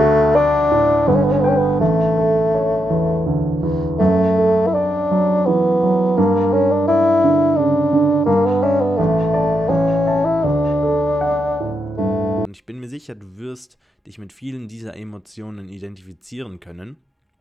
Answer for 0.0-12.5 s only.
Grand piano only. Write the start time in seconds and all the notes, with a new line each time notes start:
Already playing: D2 F#4
0.35 D5
0.72 A2
1.07 G1
1.44 B4 G5
1.80 A1
2.17 A4
2.54 C#5
2.90 E2
3.26 D2
3.63 E2
4.00 F#2
4.38 A4
4.75 D5
5.11 F#3
5.47 E3
5.83 F#3
6.18 G2
6.52 A#4
6.89 D5
7.24 D3
7.58 C#3
7.93 D3
8.27 G2
8.63 D5 E5
8.99 A1
9.33 D5 A5
9.69 A1
10.06 E5 A5
10.44 D2
10.83 A4
11.21 F#5
11.60 A2
11.99 G2
12.38 A2